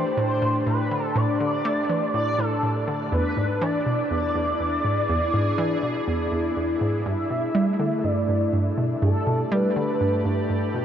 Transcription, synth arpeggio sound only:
0.17 0.41 A2 medium
0.42 0.59 A2 medium
0.67 0.83 A2 medium
0.91 1.08 D3 medium
1.16 1.26 A2 medium
1.40 1.57 D3 medium
1.65 1.82 A3 loud
1.89 2.00 E3 medium
2.14 2.37 A2 medium
2.39 2.55 A2 medium
2.63 2.80 A2 medium
2.88 3.04 D3 medium
3.12 3.22 E2 medium
3.37 3.54 G#2 medium
3.61 3.78 E3 loud
3.86 3.96 B2 medium
4.11 4.34 E2 medium
4.35 4.52 E2 medium
4.60 4.77 E2 medium
4.85 5.01 G#2 medium
5.09 5.19 E2 loud
5.34 5.51 G#2 medium
5.58 5.75 E3 loud
5.83 5.93 B2 medium
6.08 6.31 E2 medium
6.32 6.49 E2 medium
6.57 6.73 E2 medium
6.81 6.98 G#2 medium
7.06 7.16 G2 loud
7.30 7.47 B2 medium
7.55 7.72 G3 loud
7.80 7.90 D3 medium
8.04 8.27 G2 medium
8.29 8.46 G2 medium
8.53 8.70 G2 medium
8.78 8.95 B2 medium
9.02 9.12 G2 loud
9.27 9.44 B2 medium
9.52 9.68 G3 loud
9.76 9.86 D3 medium
10.01 10.24 G2 medium
10.25 10.42 G2 medium
10.50 10.67 G2 medium
10.74 10.85 B2 medium

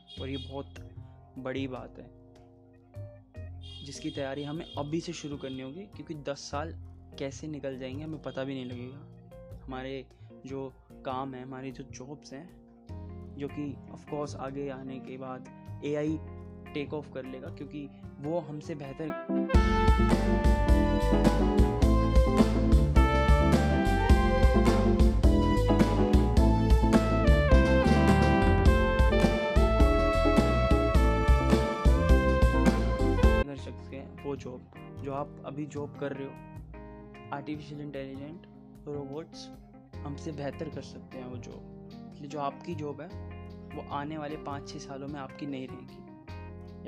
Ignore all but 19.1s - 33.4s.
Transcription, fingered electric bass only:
19.54 19.90 F1 medium
19.99 20.08 A1 medium
20.10 20.37 G1 medium
20.45 20.63 G1 medium
20.69 20.95 E1 loud
21.01 21.47 G#1 medium
21.58 21.77 A#1 medium
21.82 22.18 A1 loud
22.27 22.37 A1 medium
22.40 22.66 A1 medium
22.72 22.91 D2 medium
22.96 23.22 C2 loud
23.29 23.74 D2 medium
23.86 24.05 F#1 medium
24.10 24.45 F1 medium
24.54 24.63 A1 medium
24.66 24.93 G1 loud
25.00 25.19 G1 medium
25.23 25.50 E1 loud
25.56 26.02 G#1 loud
26.14 26.33 A#1 medium
26.37 26.73 A1 loud
26.82 26.91 A1 medium
26.94 27.21 A1 loud
27.28 27.47 D2 medium
27.51 27.78 C2 loud
27.86 28.31 D2 loud
28.41 28.60 F#1 medium
28.66 28.92 F1 medium
28.99 29.31 G1 medium
29.56 29.65 G1 medium
29.68 29.78 A1 medium
29.80 30.06 E1 medium
30.14 30.33 E1 medium
30.38 30.64 B1 loud
30.71 30.90 A#1 medium
30.95 31.21 A1 loud
31.28 31.60 C2 medium
31.85 31.94 C2 medium
31.97 32.07 E2 medium
32.09 32.35 C2 loud
32.42 32.51 A#1 loud
32.55 32.91 A#1 medium
33.00 33.18 F#1 medium
33.24 33.43 F1 medium

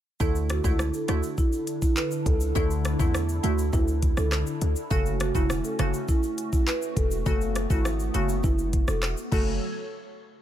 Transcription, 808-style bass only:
0.20 0.61 D2 loud
0.64 0.91 C#2 medium
1.09 1.22 D2 medium
2.26 2.53 C#2 medium
2.56 2.96 D2 loud
3.00 3.40 E2 medium
3.44 3.70 D2 medium
3.73 4.13 D2 loud
4.17 4.44 C#2 medium
4.62 4.75 D2 medium
4.91 5.31 F#1 loud
5.35 5.62 E1 medium
5.79 5.92 F#1 medium
6.97 7.23 E1 loud
7.26 7.66 F#1 loud
7.70 8.10 G#1 medium
8.14 8.41 F#1 medium
8.44 8.84 F#1 loud
8.88 9.15 E1 medium
9.32 9.59 F#1 loud

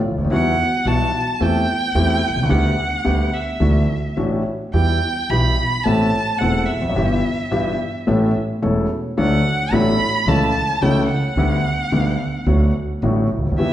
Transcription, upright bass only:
0.10 0.17 C#2 soft
0.17 0.24 D2 soft
0.24 0.29 D#2 medium
0.30 0.53 E2 medium
0.85 1.08 B1 medium
1.41 1.64 E2 medium
1.95 2.18 E2 loud
2.30 2.36 B1 soft
2.36 2.43 C2 medium
2.44 2.50 C#2 medium
2.51 2.74 D2 medium
3.06 3.29 D2 medium
3.60 3.84 D2 medium
4.17 4.41 A1 medium
4.73 4.97 E2 medium
5.30 5.53 B1 medium
5.86 6.09 A1 medium
6.41 6.65 E1 medium
6.76 6.83 E1 soft
6.83 6.89 F1 medium
6.90 6.96 F#1 medium
6.96 7.20 G1 medium
7.52 7.76 G1 medium
8.08 8.31 A1 medium
8.63 8.86 E1 medium
9.18 9.41 D2 medium
9.71 9.95 A1 loud
10.26 10.49 C#2 medium
10.81 11.04 C#2 medium
11.36 11.59 D2 medium
11.91 12.15 D2 medium
12.46 12.70 D2 medium
13.02 13.26 A1 medium
13.37 13.44 C#2 soft
13.44 13.50 D2 medium
13.51 13.58 D#2 medium
13.59 13.73 E2 medium

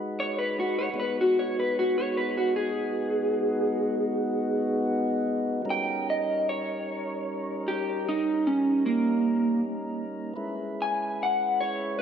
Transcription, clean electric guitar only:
0.20 0.37 C#5 loud
0.39 0.56 B4 medium
0.60 0.77 F#4 medium
0.79 0.96 C#5 loud
1.00 1.16 B4 medium
1.21 1.37 F#4 medium
1.39 1.56 C#5 medium
1.60 1.76 B4 medium
1.79 1.95 F#4 medium
1.98 2.15 C#5 medium
2.17 2.34 B4 medium
2.37 2.54 F#4 medium
2.56 4.86 G#4 loud
5.70 6.07 G5 medium
6.10 6.46 D#5 medium
6.49 7.62 C#5 medium
7.68 8.04 G4 medium
8.09 8.44 D#4 medium
8.47 8.83 C#4 medium
8.86 9.60 A#3 loud
10.82 11.18 G#5 medium
11.23 11.58 F#5 medium
11.61 11.97 C#5 loud

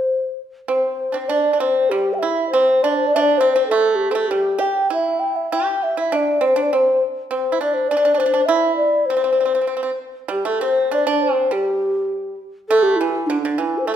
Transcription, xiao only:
0.00 0.40 C5 medium
0.69 1.30 C5 medium
1.28 1.61 D5 medium
1.60 1.91 C5 medium
1.90 2.15 G4 medium
2.14 2.21 G5 medium
2.19 2.50 E5 medium
2.50 2.84 C5 medium
2.83 2.90 D5 medium
2.91 3.08 C5 medium
2.91 2.96 D5 medium
3.07 3.16 D5 loud
3.15 3.22 E5 medium
3.20 3.39 D5 loud
3.38 3.52 C5 medium
3.52 3.67 C5 medium
3.67 3.97 A4 medium
3.95 4.13 G4 medium
4.11 4.28 A4 medium
4.27 4.61 G4 medium
4.60 4.89 G5 medium
4.93 5.21 E5 medium
5.20 5.38 G5 medium
5.36 5.54 E5 medium
5.52 5.85 G5 medium
5.83 5.97 E5 medium
5.99 6.17 E5 medium
6.16 6.48 D5 medium
6.46 6.64 C5 medium
6.62 6.77 D5 medium
6.75 7.02 C5 medium
7.34 7.59 C5 medium
7.62 7.75 D5 medium
7.74 7.90 C5 medium
7.88 8.19 D5 medium
8.18 8.47 C5 medium
8.46 8.76 E5 loud
8.76 9.07 D5 medium
9.06 9.98 C5 medium
10.31 10.44 G4 medium
10.47 10.64 A4 medium
10.62 10.96 C5 medium
10.94 11.07 D5 medium
11.08 11.24 D5 medium
11.22 11.54 C5 medium
11.52 12.39 G4 medium
12.69 12.84 A4 loud
12.83 12.98 G4 loud
12.96 13.28 E4 medium
13.27 13.41 D4 medium
13.42 13.60 D4 medium
13.59 13.80 E4 medium
13.78 13.87 C5 medium
13.86 13.96 A4 loud

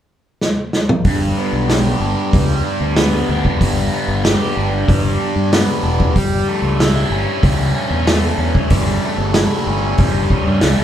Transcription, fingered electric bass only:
1.05 1.31 G1 medium
1.53 1.93 B1 medium
2.00 2.14 G1 medium
2.34 2.60 C#2 medium
2.81 3.20 D2 medium
3.29 3.42 D2 loud
3.61 3.87 G1 loud
4.08 4.35 G1 loud
4.57 4.83 G1 medium
4.88 5.15 G1 medium
5.36 5.62 G2 medium
5.83 6.10 E1 medium
6.16 6.42 G1 medium
6.62 7.02 C#2 medium
7.10 7.24 G1 medium
7.43 7.70 C#2 medium
7.91 8.31 E2 medium
8.38 8.52 E2 medium
8.71 8.97 G1 loud
9.18 9.45 G1 medium
9.67 9.93 G1 medium
9.99 10.25 G1 medium
10.47 10.60 G2 medium
10.63 10.77 C#2 medium
10.79 10.84 B1 medium

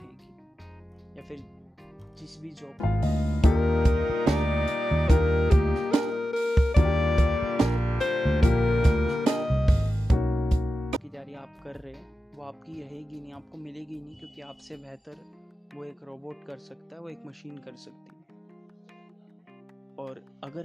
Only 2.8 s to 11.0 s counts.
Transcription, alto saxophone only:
3.45 4.23 A#4 medium
4.27 5.10 D5 medium
5.09 5.52 A#4 loud
5.50 5.93 G4 medium
5.91 6.32 A#4 medium
6.33 6.72 A#4 loud
6.74 7.71 D5 loud
8.01 8.40 C5 loud
8.42 9.22 A#4 loud
9.27 9.87 D#5 medium

